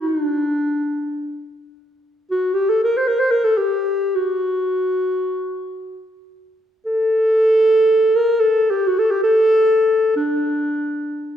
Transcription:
0.08 D#4
0.22 D4
2.31 F#4
2.54 G4
2.69 A4
2.84 A#4
2.97 C5
3.08 A#4
3.20 C5
3.32 A#4
3.44 A4
3.58 G4
4.15 F#4
6.86 A4
8.16 A#4
8.40 A4
8.71 G4
8.87 F#4
8.99 A4
9.11 G4
9.24 A4
10.16 D4

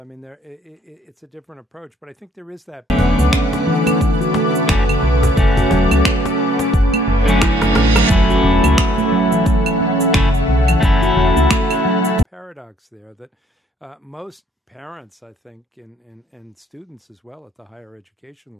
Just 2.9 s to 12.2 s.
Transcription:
Already playing: D3 A3 B3 C#4 A4 B4 F#5 D6
2.99 E1, cajon bass
3.19 C#2, cabasa
3.33 C#4, finger snap, kick, cabasa
3.53 cajon slap, cabasa
3.67 E3
3.87 A3, cajon slap, cabasa, claves
4.01 kick, cabasa
4.21 F#4, cabasa
4.34 A3, cajon slap
4.55 cabasa
4.68 F#1 D3 A3 C#4, finger snap, kick, cabasa
4.89 C#3, cabasa, claves
5.03 B1
5.23 cajon bass, cabasa
5.37 F#1 C#3 A3 C#4, kick, cabasa
5.57 F#4, cajon bass, cabasa
5.71 E1 F#3, cajon bass
5.91 C#2, cabasa, claves
6.05 C#4, finger snap, kick, cabasa
6.25 cajon slap, cabasa
6.59 cajon slap, cabasa
6.73 F#1, kick, reverse cymbal, cabasa
6.93 A3, cabasa, claves
7.08 F#1
7.26 D3 F#3 A3 C#4, cabasa
7.42 E4, finger snap, kick, cross-stick, cabasa
7.62 F#1 A3, cross-stick, cajon slap, cabasa
7.75 A1 A3, cross-stick, cajon slap
7.96 F#3, cross-stick, cajon slap, cabasa, claves
8.08 F#1 F#3 A3 C#4 A4 E5 F#5, kick, impact, cabasa
8.12 E4
8.30 F#4, cabasa
8.44 E1 C#4
8.64 C#2, cabasa, claves
8.78 finger snap, kick, cabasa
8.98 A3, cabasa
9.12 F#3
9.32 E3, cabasa
9.46 A3, kick, cabasa
9.66 cabasa, claves
9.80 C#4
10.00 cabasa
10.14 F#1 C#3 A3 C#4 E4, finger snap, kick, cabasa
10.34 cabasa
10.48 B1
10.68 E3, cabasa, claves
10.81 F#1 A3 C#4, kick, cabasa
10.85 E4
11.03 F#4, cabasa
11.16 E1 F#4
11.37 C#2, cabasa
11.51 A3, finger snap, kick, cabasa
11.70 cabasa, claves
11.85 F#3
12.05 cabasa
12.19 F#1 B3, kick, cabasa

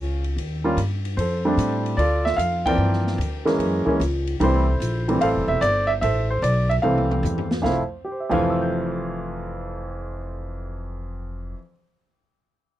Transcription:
Already playing: C#2 C#5 F5 G#5
0.24 ride
0.36 D#2, ride
0.64 G3 A#3 C#4 F4
0.77 G2, hi-hat pedal, ride
1.05 ride
1.17 F2 A4 C5, ride
1.45 G3 A3 C4 D4
1.57 A2, hi-hat pedal, ride
1.86 ride
1.97 D2 F4 A4 D5, ride
2.25 E5, snare
2.37 F2 F5, hi-hat pedal, ride
2.66 E3 F3 A#3 C4 A#4 D5 G5, kick, ride
2.78 G2
2.93 snare
3.07 snare
3.18 D2, hi-hat pedal, ride
3.45 E3 G#3 A#3 C#4, snare, ride
3.59 F#2, ride
3.86 E3 G#3 A#3 C#4, muted upright bass stroke, kick
4.00 C#2, hi-hat pedal, ride
4.27 ride
4.40 C2 E3 G3 A3 C4 E4 A4 C5, ride
4.80 A#1, hi-hat pedal, ride
5.08 E3 G3 A3 C4, ride
5.21 A1 A4 C5 F5, ride
5.34 F1
5.47 E1 E5
5.61 G1 D5, hi-hat pedal, ride
5.87 E5
6.01 A1 A4 C5 E5, ride
6.30 C5
6.42 B1 D5, hi-hat pedal, ride
6.69 E5, ride
6.82 C2 E3 G3 A3 C4 A4 C5 F5, mid tom
6.98 mid tom
7.11 mid tom
7.23 E2, floor tom, hi-hat pedal
7.38 floor tom
7.51 snare
7.62 F1 F2 F3 A3 E4 F5, kick, snare
8.05 G4
8.12 C5
8.20 E5
8.29 F1 F2 E3 F3 A3 F5 G5, kick, crash
8.50 E6
8.61 G6

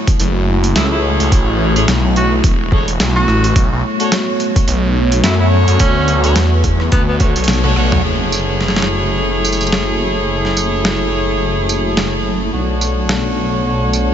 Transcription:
Already playing: A3 E4 F#4
0.07 kick, closed hi-hat
0.20 F#1, closed hi-hat
0.64 closed hi-hat
0.75 C#2 E4 G#4 A4 C#5, snare, closed hi-hat
0.92 E4
1.20 C#2, closed hi-hat
1.32 A1, kick, closed hi-hat
1.76 E4 G#4 A4 C#5, closed hi-hat
1.88 B1, snare, closed hi-hat
2.16 F#4, closed hi-hat
2.44 E1, kick, closed hi-hat
2.72 E4 G#4 A4 C#5, kick
2.88 closed hi-hat
3.00 B1, snare, closed hi-hat
3.16 F#4, cross-stick
3.28 A1, cross-stick
3.44 closed hi-hat
3.56 B1 B3 F#4 C#5, kick, closed hi-hat
3.72 B1
4.00 D4 F#4 A4 C#5, closed hi-hat
4.12 snare, closed hi-hat
4.40 closed hi-hat
4.56 kick, closed hi-hat
4.68 B1, closed hi-hat
5.12 closed hi-hat
5.24 F#2 D3 E4 F#4 A4 C#5, snare, closed hi-hat
5.40 E4
5.68 F#2, closed hi-hat
5.79 D2 C#4 B4, kick, closed hi-hat
6.08 closed hi-hat
6.24 D4 F#4 A4 C#5, closed hi-hat
6.35 E2, snare, closed hi-hat
6.64 kick, closed hi-hat
6.80 cross-stick
6.92 D2 B3, kick, closed hi-hat
7.08 B3
7.20 D4 F#4 A4 C#5, kick, closed hi-hat
7.36 B1, closed hi-hat
7.44 closed hi-hat
7.48 snare, closed hi-hat, high tom
7.53 closed hi-hat
7.64 D4 F#4 A4 C#5, cross-stick, high tom
7.76 B1 D4 F#4 A4 C#5, cross-stick
7.92 mid tom
8.03 F#1 A3 E4 F#4 G#4 A4 C#5
8.32 tambourine
8.61 snare
8.68 snare
8.76 snare
8.82 snare
9.45 tambourine
9.52 tambourine
9.61 tambourine
9.67 tambourine
9.72 snare
10.45 snare
10.57 tambourine
10.85 snare
11.69 tambourine
11.97 snare
12.53 B1 B3 D4 F#4 A4 C#5
12.81 tambourine
13.09 snare
13.93 tambourine

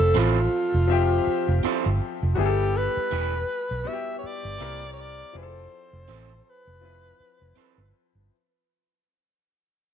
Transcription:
Already playing: F3 C4 A4 E5
0.00 F1
0.14 A1 C4 E4 F4 A4 C5
0.74 F1
0.87 F3 C4 G4 E5
1.27 muted fingered electric bass stroke
1.48 F1
1.63 C4 E4 A4 C5
1.86 G1
2.23 F1
2.35 G1 G3 B3 E4 F#4
2.39 G4 G#4
2.46 A4
2.77 B4
2.97 muted fingered electric bass stroke
3.11 E1 A3 E4 G4 B4
3.71 B1
3.84 G3 B3 E4 F#4
3.88 E5
3.93 G4
4.19 C#5
4.23 D5, muted fingered electric bass stroke
4.45 G1
4.58 C2 G3 A#3 C4 E4 G4 A#4 C5
4.93 C#5
5.01 D5
5.33 F1 F3 C4 E4 G#4
5.38 C5
5.43 A4
5.93 F1
6.08 A1 C4 E4 A4 C5
6.42 C5
6.49 B4
6.67 F1
6.81 F3 C4 E4 B4
7.20 muted fingered electric bass stroke
7.42 F1
7.56 C4 E4 A4 C5
7.78 G1
8.15 G1

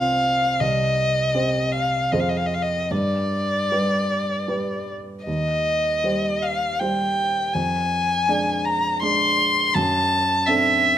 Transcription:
Already playing: C2 C4 F4 C5 F5
0.60 C2 D#5
1.35 C4 G4 C5
1.72 F5
2.12 F2 C4 G#4 C5 D#5
2.20 F5
2.29 D#5
2.37 F5
2.46 D#5
2.54 F5
2.62 D#5
2.91 G2 D5
3.72 G3 G4 B4
4.48 G3 G4 B4
5.25 D#2 D#5
6.04 G3 G4 C5
6.42 F5
6.80 G3 G4 C5 G5
7.53 F2 G#5
8.28 G#3 D4 D5
8.65 A#5
9.02 G#3 D4 D5 C6
9.75 F#2 A5
10.47 C4 D4 A4 E5

